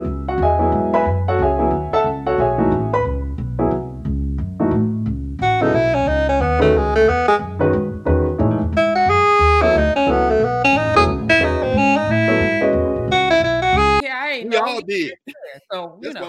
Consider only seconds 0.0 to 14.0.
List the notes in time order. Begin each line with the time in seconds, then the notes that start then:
0.04 C#2
0.28 F#4 F#5
0.38 E2
0.42 G#4 D#5 E5 G#5
0.59 F#3 B3 E4 G#4
0.72 G#2
0.93 B4 E5 G#5 B5
1.05 F#2
1.28 F#4 A4 C#5 F#5
1.39 C#2 G#4 G#5
1.43 C#5 E5
1.58 F#3 B3 E4 G#4
1.71 D#2
1.91 A4 E5 F#5 A5, muted upright bass stroke
2.04 C#2
2.26 F#4 A4 C#5 F#5
2.38 B1 G#4 C#5 E5 G#5
2.58 E3 A3 D#4 F#4
2.72 A1
2.93 B4 B5
3.05 C#2
3.38 B1
3.59 F#3 B3 E4 G#4
3.71 C2
4.05 C#2
4.38 F#2
4.60 E3 A3 D#4 F#4
4.71 A2
5.06 C#2
5.39 A1 F#4
5.61 C#3 F#3 B3 D#4 E4 A4
5.73 B1 E4
5.94 C#4
6.06 C#2 D#4
6.29 C#4
6.39 D#2 B3
6.59 D#3 G#3 A3 C#4 F#4 B4
6.73 C#2
6.77 G#3
6.95 A3
7.06 E2 B3
7.28 G#3
7.39 F#2
7.59 D#3 G#3 C#4 F#4 B4
7.73 G#2
7.93 muted upright bass stroke
8.05 E2 D#3 G#3 C#4 F#4 B4
8.38 A2 E3 A3 D#4 G#4 C#5
8.51 G#2
8.61 E2
8.72 G#2
8.77 E4
8.95 F#4
9.06 F#2 G#4
9.39 D#2
9.61 F#3 B3 E4 A4 C#5
9.73 D2
9.77 D#4
9.94 C#4, muted upright bass stroke
10.06 C#2 F#3 B3 E4 A4 C#5
10.11 B3
10.30 A3
10.39 B1
10.44 B3
10.64 C#4
10.73 A1
10.77 D#4
10.85 F#1
10.95 E1 F#3 B3 E4 G#4 A4 C#5
11.07 C#2
11.18 A1
11.28 F#1 E4
11.39 E2 G#3 C#4 F#4 B4 D#5
11.44 D#4
11.50 C#2
11.62 A1 C4
11.72 G#2
11.78 C#4
11.96 D#4
12.06 A2
12.11 E4
12.28 F#3 B3 E4 A4 C#5
12.40 G#2
12.61 G#3 C#4 F#4 B4 D#5
12.73 E2
12.85 C#2
12.96 A1
13.08 C#2 F#4
13.30 E4
13.40 B1 E4
13.62 F#4
13.73 C#2
13.77 G#4